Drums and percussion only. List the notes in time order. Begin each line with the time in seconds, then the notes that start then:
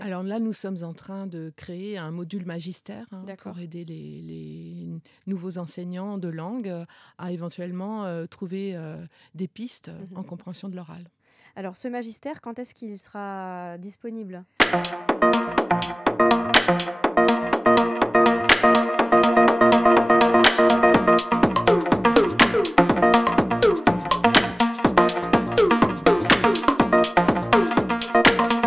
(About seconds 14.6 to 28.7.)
14.60 kick, clap
14.85 open hi-hat
15.09 kick
15.33 open hi-hat
15.58 kick, open hi-hat
15.82 open hi-hat
16.07 kick
16.31 open hi-hat
16.55 kick, clap
16.80 open hi-hat
17.04 kick
17.28 open hi-hat
17.53 kick, open hi-hat
17.77 open hi-hat
18.02 kick
18.26 open hi-hat
18.50 kick, clap
18.75 open hi-hat
18.99 kick
19.24 open hi-hat
19.48 kick, open hi-hat
19.72 open hi-hat
19.97 kick
20.21 open hi-hat
20.45 kick, clap
20.70 open hi-hat
20.94 kick, shaker
21.08 shaker
21.19 open hi-hat, shaker
21.32 shaker
21.43 kick, shaker
21.56 percussion blips, shaker
21.67 open hi-hat, high tom, shaker
21.80 shaker
21.92 kick, shaker
22.04 shaker
22.16 open hi-hat, high tom, percussion blips, shaker
22.29 shaker
22.40 kick, clap, open hi-hat, percussion blips, shaker
22.54 high tom, shaker
22.65 open hi-hat, shaker
22.78 percussion blips, shaker
22.89 kick, shaker
23.03 shaker
23.14 open hi-hat, shaker
23.27 percussion blips, shaker
23.38 kick, shaker
23.50 shaker
23.62 open hi-hat, high tom, shaker
23.76 shaker
23.86 kick, shaker
24.00 shaker
24.11 open hi-hat, percussion blips, shaker
24.25 shaker
24.36 kick, clap, open hi-hat, shaker
24.49 shaker
24.60 open hi-hat, shaker
24.74 shaker
24.85 kick, shaker
24.98 percussion blips, shaker
25.09 open hi-hat, shaker
25.22 shaker
25.33 kick, shaker
25.47 shaker
25.58 open hi-hat, high tom, shaker
25.71 shaker
25.82 kick, percussion blips, shaker
25.96 shaker
26.06 open hi-hat, high tom, percussion blips, shaker
26.20 shaker
26.31 kick, clap, open hi-hat, shaker
26.44 high tom, shaker
26.55 open hi-hat, shaker
26.68 percussion blips, shaker
26.79 kick, shaker
26.93 shaker
27.04 open hi-hat, shaker
27.17 shaker
27.28 kick, shaker
27.41 shaker
27.53 open hi-hat, high tom, percussion blips, shaker
27.66 shaker
27.77 kick, shaker
27.90 shaker
28.02 open hi-hat, shaker
28.15 shaker
28.26 kick, clap, open hi-hat, shaker
28.39 percussion blips, shaker
28.50 open hi-hat, shaker
28.63 shaker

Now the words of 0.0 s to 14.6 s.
Alors là, nous sommes en train de créer un module magistère hein, pour aider les, les nouveaux enseignants de langue euh, à éventuellement euh, trouver euh, des pistes Mhm. en compréhension de l'oral. Alors, ce magistère, quand est-ce qu'il sera disponible?